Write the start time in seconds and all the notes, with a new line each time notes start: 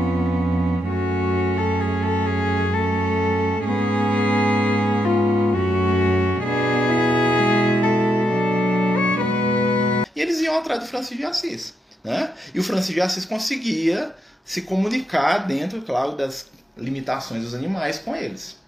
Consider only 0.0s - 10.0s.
Already playing: F2 B3 C#4 F4
0.88 F#2 A3 C#4 F#4
1.58 A4
1.80 G#4
2.03 A4
2.26 G#4
2.73 A3 C#4 A4
3.65 G#2 B3 C#4 G#4
5.05 F4
5.52 F#2 A3 C#4 F#4
6.44 B2 B3 D4 G#4
6.89 E4
7.39 G#3
7.83 A4
8.29 F#3 D4
8.97 C#5
9.20 B2 G#3 B3 B4